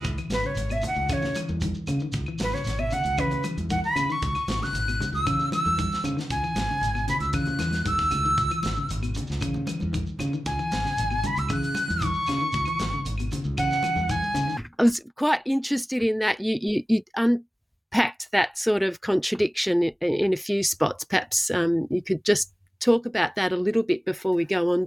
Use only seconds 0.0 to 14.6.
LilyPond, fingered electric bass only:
\new Staff \with { instrumentName = "Fingered electric bass" } { \clef bass \time 4/4 \key cis \minor \tempo 4 = 115 cis,16 r16 gis,,16 r16 gis,,8 r16 cis,16 cis8 r16 e,8 r16 cis16 r16 | cis,16 r16 gis,,16 r16 gis,,8 r16 cis,16 cis8 r16 e,8 r16 cis16 r16 | cis,16 r16 gis,,16 r16 gis,,8 r16 cis,16 cis8 r16 e,8 r16 cis16 r16 | cis,16 r16 gis,,16 r16 gis,,8 r16 cis,16 cis8 e,8 dis,8 cis,8 |
cis,16 r16 gis,,16 r16 gis,,8 r16 cis,16 cis8 r16 e,8 r16 cis16 r16 | cis,16 r16 gis,,16 r16 gis,,8 r16 cis,16 cis8 r16 e,8 r16 cis16 r16 | cis,16 r16 gis,,16 r16 gis,,8 r16 cis,16 cis8 r16 e,8 r16 cis16 r16 | }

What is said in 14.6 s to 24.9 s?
I was quite interested in that. You, you, you unpacked that sort of contradiction in, in a few spots. Perhaps um, you could just talk about that a little bit before we go on